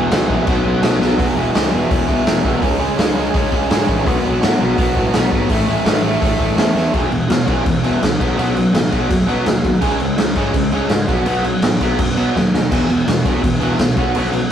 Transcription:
Already playing: E3 B3
0.11 C#2 E2 B2 E3, snare, crash
0.28 A#1 E2 B2 E3, kick
0.46 B1 B2 F#3 B3, kick, crash
0.65 B1
0.82 B1 B2 F#3 B3, snare, crash
1.00 B1 B2 F#3 B3, snare
1.18 E1 E2 B2 E3, kick, open hi-hat
1.36 E1 E2 B2 E3
1.53 C#2 E2 B2 E3, snare, open hi-hat
1.71 E1 E2 B2 E3
1.89 E1 E2 B2 E3, kick, open hi-hat
2.08 C#2 E2 B2 E3, kick
2.25 E1 E2 B2 E3, snare, open hi-hat
2.44 C2 E2 B2 E3, kick
2.61 C#2 C#3 G#3 C#4, kick, open hi-hat
2.79 C#3 G#3 C#4
2.97 C#2 C#3 G#3 C#4, snare, open hi-hat
3.15 C#2 C#3 G#3 C#4
3.33 C#2 C#3 G#3 C#4, kick, open hi-hat
3.51 C#2 C#3 G#3 C#4, kick
3.69 G#2 C#3 G#3 C#4, snare, open hi-hat
3.87 A1 C#3 G#3 C#4, kick
4.06 B1 B2 F#3 B3, kick, open hi-hat
4.24 B1 B2 F#3 B3
4.42 A2 B2 F#3 B3, snare, open hi-hat
4.60 B1 B2 F#3 B3
4.78 B1 B2 F#3 B3, kick, open hi-hat
4.96 A2 B2 F#3 B3, kick
5.13 B1 B2 F#3 B3, snare, open hi-hat
5.31 G#1 B2 F#3 B3, kick
5.49 A1 A2 E3 A3, kick, open hi-hat
5.68 A2 E3 A3
5.84 A1 A2 E3 A3, snare, open hi-hat
6.03 A1 A2 E3 A3
6.20 A1 A2 E3 A3, kick, open hi-hat
6.39 A1 A2 E3 A3, kick
6.57 E2 A2 E3 A3, snare, open hi-hat
6.74 E2 A2 E3 A3, snare
6.92 E1 E2 B2 E3, kick, crash
7.11 E1 E2 B2, crash
7.28 E1 E2 B2, snare, crash
7.45 B1 E2 B2 E3, kick, crash
7.65 E1 E2 B2, kick, crash
7.83 E1 E2 B2 E3, crash
8.01 C#2 E2 B2, snare, crash
8.19 B1 B2 F#3 B3, kick, crash
8.37 B1 B2 F#3 B3, crash
8.56 B2 F#3, crash
8.74 A1 B2 F#3, snare, crash
8.91 B1 B2 F#3 B3, kick, crash
9.09 F#1 B2 F#3, kick, crash
9.27 B2 F#3 B3, crash
9.45 D#2 B2 F#3, snare, crash
9.64 B2 F#3, kick, crash
9.81 C#2 C#3 G#3 C#4, kick, crash
9.99 C#2 C#3 G#3, crash
10.17 C#2 C#3 G#3, snare, crash
10.36 G#2 C#3 G#3 C#4, kick, crash
10.54 C#2 C#3 G#3, kick, crash
10.72 C#2 C#3 G#3 C#4, crash
10.89 G#2 C#3 G#3, snare, crash
11.08 B1 B2 F#3 B3, kick, crash
11.26 B1 B2 F#3 B3, crash
11.44 B2 F#3, crash
11.62 A1 B2 F#3, snare, crash
11.80 B1 B2 F#3 B3, kick, crash
11.98 F#1 B2 F#3, kick, crash
12.16 B2 F#3 B3, crash
12.35 D#2 B2 F#3, snare
12.53 B2 F#3, snare
12.70 E1 E2 B2 E3, kick, crash
12.89 E1 E2 B2, crash
13.06 E1 E2 B2, snare, crash
13.25 B1 E2 B2 E3, kick, crash
13.43 E1 E2 B2, kick, crash
13.60 E1 E2 B2 E3, crash
13.79 C#2 E2 B2, snare, crash
13.96 B1 B2 F#3 B3, kick, crash
14.15 B1 B2 F#3 B3, crash
14.33 B2 F#3, crash

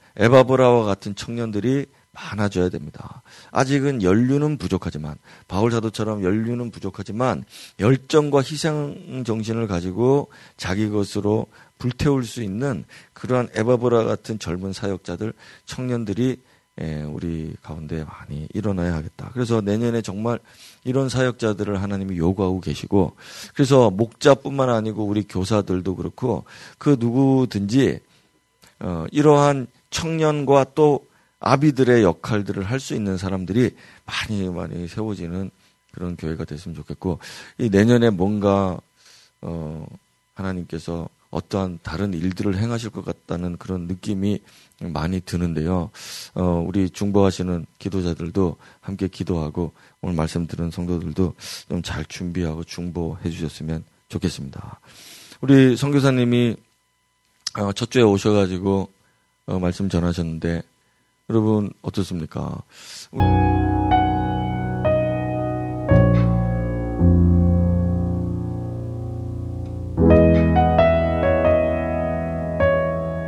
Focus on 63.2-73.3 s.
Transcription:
Already playing: B1 F#2 F#5 G#5
63.91 F#5
64.85 D#5
65.89 A#1 C#5
66.99 F2
69.97 E2 G#3
70.03 B3 E4
70.08 G#4 D#5
70.56 F#5
70.78 E5
71.23 C#5
71.45 D#5
72.60 C#5

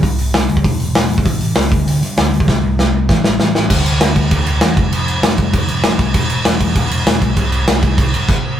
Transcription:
0.03 C2, kick, open hi-hat
0.18 C2, open hi-hat
0.34 C2, snare, open hi-hat
0.49 D2, open hi-hat
0.57 kick
0.64 E1, kick, open hi-hat
0.79 E1, open hi-hat
0.95 E1, snare, open hi-hat
1.10 E1, open hi-hat
1.18 kick
1.25 A1, kick, open hi-hat
1.41 A1, open hi-hat
1.55 C#2, snare, open hi-hat
1.72 D2, kick, open hi-hat
1.86 D2, open hi-hat
2.02 G2, open hi-hat
2.17 D2, snare, open hi-hat
2.32 D2, open hi-hat
2.40 kick
2.48 C2, kick, snare
2.63 C2
2.78 C2, snare
2.94 C2
3.09 A1, kick, snare
3.24 A1, snare
3.39 A1, snare
3.55 A1, snare
3.70 D2, kick, crash
3.86 crash
4.00 D2, snare, crash
4.16 kick, crash
4.31 D2, kick, crash
4.46 D2, crash
4.61 E2, snare, crash
4.77 F1, kick, crash
4.92 F1, crash
5.08 crash
5.23 F1, snare, crash
5.38 kick, crash
5.54 F1, kick, crash
5.68 F1, crash
5.83 F1, snare, crash
5.99 C2, kick, crash
6.14 E1, kick, crash
6.30 crash
6.45 E1, snare, crash
6.61 kick, crash
6.76 E1, kick, crash
6.91 E1, crash
7.06 E1, snare, crash
7.22 B1, kick, crash
7.37 C2, kick, crash
7.52 crash
7.68 C2, snare, crash
7.83 kick, crash
7.98 C2, kick, crash
8.13 F#1, crash
8.29 kick, crash

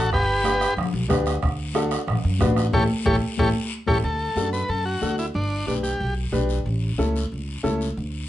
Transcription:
Already playing: A1 F#4 A4
0.12 G1 G4 B4, bombo low, bombo rim, high conga, long guiro
0.44 D4 G4 B4, bombo rim, high conga, short guiro
0.61 bombo rim, short guiro
0.77 D2, bombo rim, high conga, low conga, long guiro
0.93 B1
1.08 D2 D4 G4 B4, bombo low, bombo rim, high conga, short guiro
1.26 bombo rim, short guiro
1.42 D2, bombo low, bombo rim, long guiro
1.74 D4 F#4 A4, bombo rim, high conga, short guiro
1.91 bombo rim, short guiro
2.07 A1, bombo rim, high conga, low conga, long guiro
2.24 F#2
2.39 A1 D4 F#4 B4, bombo low, bombo rim, high conga, short guiro
2.56 bombo rim, short guiro
2.72 A1 E4 G4 A4 C#5, bombo low, high conga, long guiro
3.05 A1 E4 G4 A4 C#5, bombo low, high conga, long guiro
3.38 A1 E4 G4 A4 C#5, bombo low, high conga, long guiro
3.87 A1 E4 G4 A4 C#5, bombo low, high conga, long guiro
4.03 D2 A4, high conga, long guiro
4.35 F#2 D4 F#4 A4, high conga, short guiro
4.53 B4, short guiro
4.68 F#2 A4, high conga, long guiro
4.85 F#4
5.01 D2 D4 F#4 A4, high conga, short guiro
5.18 E4, short guiro
5.34 G1 D4, high conga, long guiro
5.67 B1 D4 G4 B4, high conga, short guiro
5.83 G4, short guiro
6.00 B1, high conga, long guiro
6.32 B1 D4 G4 B4, high conga, short guiro
6.49 short guiro
6.66 A1, high conga, long guiro
6.98 C#2 C#4 E4 A4, high conga, short guiro
7.16 short guiro
7.32 C#2, long guiro
7.63 C#2 C#4 E4 A4, high conga, short guiro
7.81 short guiro
7.97 D2, high conga, long guiro

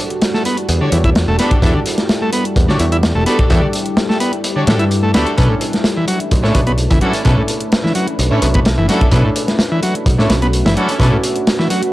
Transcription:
Already playing: G3 D4 E4 F#4 A4
0.10 closed hi-hat
0.22 snare, closed hi-hat
0.34 A3, snare
0.45 B3, closed hi-hat
0.57 closed hi-hat
0.69 E2, closed hi-hat
0.81 D3 D4 F#4 G4 C#5
0.92 E2 E3, closed hi-hat
1.04 E4, kick, closed hi-hat
1.15 snare, closed hi-hat
1.28 E1 A3
1.39 B3 D4 F#4 G4 A4, snare, closed hi-hat
1.51 kick, closed hi-hat
1.62 E2 E3 D4 F#4 G4 A4, kick, closed hi-hat
1.75 D3
1.86 closed hi-hat
1.98 snare, closed hi-hat
2.09 snare, closed hi-hat
2.22 A3
2.33 B3, closed hi-hat
2.45 closed hi-hat
2.56 E2, kick, closed hi-hat
2.68 D3 D4 F#4 G4 C#5, snare
2.79 E2 E3, closed hi-hat
2.92 E4, closed hi-hat
3.03 snare, closed hi-hat
3.15 E1 A3
3.26 B3 D4 F#4 G4 A4, closed hi-hat
3.39 kick, closed hi-hat
3.50 E2 E3 D4 F#4 G4 A4, kick, closed hi-hat
3.62 D3
3.73 closed hi-hat
3.75 closed hi-hat
3.86 closed hi-hat
3.97 snare, closed hi-hat
4.09 A3, snare
4.20 B3, closed hi-hat
4.33 closed hi-hat
4.44 closed hi-hat
4.56 D3 D4 F#4 G4 C#5
4.67 A2 E3 D4 F#4 G4 A4, snare, closed hi-hat
4.79 G2 E4, closed hi-hat
4.91 closed hi-hat
5.03 A3
5.14 D2 B3 D4 F#4 G4 A4, snare, closed hi-hat
5.27 closed hi-hat
5.37 B1 B2 A3 C#4 D4 E4 A4 B4, kick, closed hi-hat
5.50 A2
5.61 closed hi-hat
5.73 snare, closed hi-hat
5.84 snare, closed hi-hat
5.97 E3
6.08 F#3, closed hi-hat
6.20 closed hi-hat
6.31 B1, kick, closed hi-hat
6.43 A2 C#4 D4 E4 C#5, snare
6.55 B1 B2, kick, closed hi-hat
6.67 B3, closed hi-hat
6.78 closed hi-hat
6.90 F#1 E3, kick, closed hi-hat
7.01 F#3 C#4 D4 E4 A4, closed hi-hat
7.13 closed hi-hat
7.25 B1 B2 C#4 D4 E4 A4, kick, closed hi-hat
7.37 A2
7.48 closed hi-hat
7.60 closed hi-hat
7.72 snare, closed hi-hat
7.84 E3, snare
7.95 F#3, closed hi-hat
8.08 closed hi-hat
8.19 B1, closed hi-hat
8.31 A2 C#4 D4 E4 C#5
8.42 B1 B2, closed hi-hat
8.54 B3, kick, closed hi-hat
8.65 snare, closed hi-hat
8.78 F#1 E3
8.89 F#3 C#4 D4 E4 A4, snare, closed hi-hat
9.01 kick, closed hi-hat
9.11 B1 B2 C#4 D4 E4 F#4 A4, kick, closed hi-hat
9.25 A2
9.36 closed hi-hat
9.48 snare, closed hi-hat
9.59 snare, closed hi-hat
9.72 E3
9.83 F#3, closed hi-hat
9.95 closed hi-hat
10.06 B1, kick, closed hi-hat
10.18 A2 C#4 D4 E4 C#5, snare
10.30 B1 B2, snare, closed hi-hat
10.42 B3, closed hi-hat
10.53 closed hi-hat
10.66 F#1 E3, snare, closed hi-hat
10.77 F#3 C#4 D4 E4 A4, closed hi-hat
10.89 closed hi-hat
11.00 B1 B2 C#4 D4 E4 A4, kick, closed hi-hat
11.12 A2
11.24 closed hi-hat
11.36 closed hi-hat
11.47 snare, closed hi-hat
11.59 E3, snare
11.70 F#3, closed hi-hat
11.83 closed hi-hat

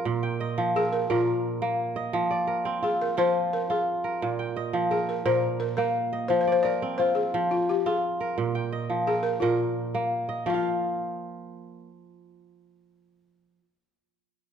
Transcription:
Already playing: F3 C4 F4 A#4
0.05 A#2
0.23 G5
0.40 D#5
0.58 F3
0.76 G#4 A#4
0.93 A#4
1.10 A#2 F4 A#4
1.62 A#3
1.96 D#5
2.13 F3
2.31 D5
2.47 A#4
2.65 C4
2.83 F4 G#4
3.01 A#4
3.17 F3 F4 C5
3.53 A#4
3.70 F4 G#4
4.04 A#4
4.22 A#2
4.39 G5
4.56 D#5
4.73 F3
4.91 G#4 A#4
5.09 A#4
5.25 A#2 A#4 C5
5.60 A#4
5.77 A#3 A#4
6.13 D#5
6.28 F3 C5
6.41 C5
6.47 D5
6.52 C5
6.63 A#4 D5
6.82 C4
6.98 F4 C5
7.15 G#4
7.34 F3
7.51 F4
7.69 G4
7.86 F4 G#4
8.21 A#4
8.38 A#2
8.55 G5
8.72 D#5
8.90 F3
9.07 G#4 A#4
9.23 A#4
9.40 A#2 F4 A#4
9.95 A#3
10.29 D#5
10.46 F3 F4
10.54 F5

